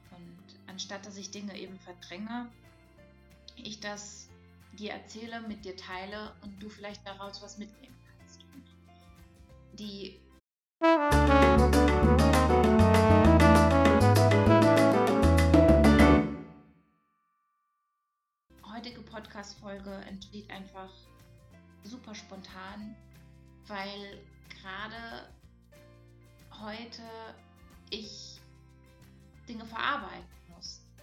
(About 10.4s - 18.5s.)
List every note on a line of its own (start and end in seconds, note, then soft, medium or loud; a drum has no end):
10.82 10.99 E4 loud
10.97 11.27 D4 medium
11.11 11.54 D2 medium
11.11 11.36 D3 medium
11.11 11.37 D4 medium
11.11 11.37 D5 medium
11.11 high bongo medium
11.11 high conga soft
11.11 high timbale medium
11.11 maracas medium
11.27 11.56 C#4 loud
11.27 high bongo soft
11.27 high conga soft
11.27 high timbale medium
11.27 maracas soft
11.42 11.67 F#3 medium
11.42 11.67 F#4 medium
11.42 11.67 A4 medium
11.42 high bongo medium
11.42 high conga loud
11.42 high timbale medium
11.42 claves medium
11.42 maracas soft
11.56 11.99 D2 medium
11.56 11.65 B3 medium
11.56 high conga soft
11.56 maracas medium
11.72 11.85 D3 medium
11.72 11.87 B3 medium
11.72 11.85 D4 medium
11.72 11.86 D5 medium
11.72 high bongo medium
11.72 high conga soft
11.72 high timbale medium
11.72 maracas medium
11.88 12.13 F#3 medium
11.88 12.06 D4 medium
11.88 12.13 F#4 medium
11.88 12.14 A4 medium
11.88 high bongo soft
11.88 high conga soft
11.88 high timbale medium
11.88 claves medium
11.88 maracas soft
12.02 12.73 D#2 loud
12.02 12.20 B3 medium
12.02 high bongo soft
12.02 low bongo medium
12.02 high conga medium
12.02 maracas soft
12.18 12.44 D#3 medium
12.18 12.33 C#4 medium
12.18 12.44 D#4 medium
12.18 12.44 D#5 medium
12.18 high bongo soft
12.18 high conga soft
12.18 high timbale medium
12.18 maracas medium
12.33 12.48 C4 medium
12.33 high bongo medium
12.33 high conga soft
12.33 high timbale medium
12.33 claves medium
12.33 maracas medium
12.49 12.74 F#3 medium
12.49 12.63 B3 medium
12.49 12.74 F#4 medium
12.49 12.74 A4 medium
12.49 high bongo soft
12.49 high conga soft
12.49 maracas soft
12.64 13.27 A3 medium
12.64 high bongo medium
12.64 high conga loud
12.64 high timbale medium
12.64 maracas soft
12.79 13.07 F#2 medium
12.79 13.04 D#3 medium
12.79 13.04 D#4 medium
12.79 13.05 D#5 medium
12.79 high conga soft
12.79 high timbale medium
12.79 maracas medium
12.94 high bongo medium
12.94 high conga soft
12.94 high timbale medium
12.94 claves medium
12.94 maracas medium
13.09 13.23 F#2 medium
13.09 13.35 D#3 medium
13.09 13.35 D#4 medium
13.09 13.35 D#5 medium
13.09 high bongo soft
13.09 maracas soft
13.24 13.95 E2 medium
13.24 13.39 E4 loud
13.24 high bongo soft
13.24 low bongo medium
13.24 high conga medium
13.24 high timbale medium
13.24 maracas soft
13.39 13.52 E3 medium
13.39 13.68 D4 medium
13.39 13.52 E4 medium
13.39 13.53 E5 medium
13.39 high bongo soft
13.39 high conga medium
13.39 high timbale medium
13.39 claves medium
13.39 maracas medium
13.55 13.81 E3 medium
13.55 13.81 E4 medium
13.55 13.81 E5 medium
13.55 high bongo medium
13.55 high conga soft
13.55 high timbale medium
13.55 maracas medium
13.70 13.99 C#4 medium
13.70 high bongo soft
13.70 high timbale medium
13.70 maracas soft
13.85 14.11 G#3 medium
13.85 14.11 G#4 medium
13.85 14.11 B4 medium
13.85 high bongo medium
13.85 high conga medium
13.85 high timbale medium
13.85 claves medium
13.85 maracas soft
14.00 14.43 G#2 medium
14.00 14.16 B3 medium
14.00 high conga soft
14.00 maracas medium
14.15 14.29 E3 medium
14.15 14.31 B3 medium
14.15 14.29 E4 medium
14.15 14.29 E5 medium
14.15 high bongo medium
14.15 high conga soft
14.15 high timbale medium
14.15 maracas medium
14.31 14.57 G#3 medium
14.31 14.46 D4 medium
14.31 14.57 G#4 medium
14.31 14.57 B4 medium
14.31 high bongo soft
14.31 high conga soft
14.31 high timbale medium
14.31 claves medium
14.31 maracas soft
14.46 15.17 A2 medium
14.46 14.64 E4 loud
14.46 high bongo soft
14.46 low bongo medium
14.46 high conga medium
14.46 low timbale medium
14.46 maracas soft
14.61 14.87 E3 medium
14.61 14.80 D4 medium
14.61 14.87 E4 medium
14.61 14.87 E5 medium
14.61 high bongo soft
14.61 high conga soft
14.61 high timbale medium
14.61 maracas medium
14.77 14.93 C#4 loud
14.77 high bongo medium
14.77 high conga soft
14.77 high timbale medium
14.77 claves medium
14.77 maracas medium
14.92 15.18 G3 medium
14.92 15.07 B3 medium
14.92 15.18 G4 medium
14.92 15.18 A4 medium
14.92 high bongo medium
14.92 high conga soft
14.92 maracas soft
15.07 15.65 C#4 medium
15.07 high bongo medium
15.07 high conga loud
15.07 high timbale medium
15.07 maracas soft
15.22 15.66 E2 medium
15.22 15.48 E3 medium
15.22 15.48 E4 medium
15.22 15.49 E5 medium
15.22 low bongo medium
15.22 high conga soft
15.22 high timbale medium
15.22 maracas medium
15.38 high conga soft
15.38 high timbale medium
15.38 claves medium
15.38 maracas medium
15.53 15.79 E3 medium
15.53 15.79 E4 medium
15.53 15.79 E5 medium
15.53 high conga soft
15.53 high timbale medium
15.53 maracas soft
15.68 15.96 D2 medium
15.68 low bongo medium
15.68 high conga medium
15.68 low timbale medium
15.68 maracas soft
15.84 15.97 D3 medium
15.84 15.97 D4 medium
15.84 15.98 D5 medium
15.84 low bongo medium
15.84 high conga medium
15.84 low timbale medium
15.84 claves medium
15.84 maracas medium
15.99 16.13 D2 medium
15.99 16.14 D3 medium
15.99 16.14 A3 medium
15.99 16.14 B3 medium
15.99 16.14 D4 medium
15.99 16.14 F#4 medium
15.99 16.14 A4 loud
15.99 low bongo medium
15.99 low conga loud
15.99 low timbale loud
15.99 claves medium
15.99 maracas medium